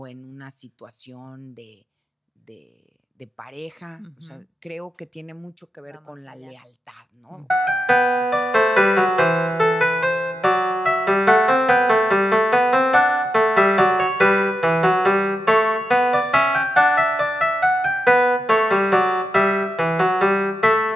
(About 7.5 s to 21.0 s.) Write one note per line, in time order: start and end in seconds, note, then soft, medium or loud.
7.50 7.86 D4 medium
7.50 7.67 F#5 medium
7.67 7.88 G5 medium
7.89 8.52 B3 medium
7.89 8.16 G5 medium
8.32 8.54 D5 medium
8.54 8.75 A3 medium
8.54 8.75 C5 medium
8.76 8.97 G3 medium
8.76 9.03 B4 medium
8.97 9.17 F#3 medium
9.18 10.41 E3 medium
9.18 9.44 C5 medium
9.60 9.80 A4 medium
9.81 10.01 B4 medium
10.03 10.29 C5 medium
10.44 11.05 F#3 medium
10.44 10.70 D5 medium
10.86 11.11 E5 medium
11.07 11.27 G3 medium
11.27 11.47 A3 medium
11.27 11.53 F#5 medium
11.48 11.68 C4 medium
11.69 11.89 B3 medium
11.69 12.90 G5 medium
11.90 12.10 A3 medium
12.11 12.31 G3 medium
12.32 12.52 A3 medium
12.53 12.73 B3 medium
12.73 12.93 C4 medium
12.93 13.20 D4 medium
12.93 13.55 F#5 medium
13.35 13.56 A3 medium
13.57 13.78 G3 medium
13.57 13.78 E5 medium
13.78 14.04 F#3 medium
13.78 13.99 D5 medium
14.00 14.20 C#5 medium
14.20 14.47 G3 medium
14.20 15.44 B4 medium
14.63 14.84 E3 medium
14.83 15.04 F#3 medium
15.05 15.32 G3 medium
15.47 15.74 A3 medium
15.47 16.10 C#5 medium
15.91 16.17 B3 medium
16.13 16.33 D5 medium
16.34 16.60 C#4 medium
16.34 16.54 E5 medium
16.55 16.75 G5 medium
16.76 18.02 D4 medium
16.76 16.97 F#5 medium
16.97 17.18 E5 medium
17.19 17.40 D5 medium
17.41 17.62 E5 medium
17.62 17.84 F#5 medium
17.84 18.05 G5 medium
18.07 18.33 B3 medium
18.07 18.34 B4 medium
18.49 18.70 A3 medium
18.49 18.76 C#5 medium
18.71 18.92 G3 medium
18.92 19.19 F#3 medium
18.92 19.19 D5 medium
19.34 19.62 G3 medium
19.34 20.59 E5 medium
19.79 19.99 E3 medium
20.00 20.20 F#3 medium
20.21 20.47 G3 medium
20.63 20.96 A3 medium
20.63 20.89 E5 medium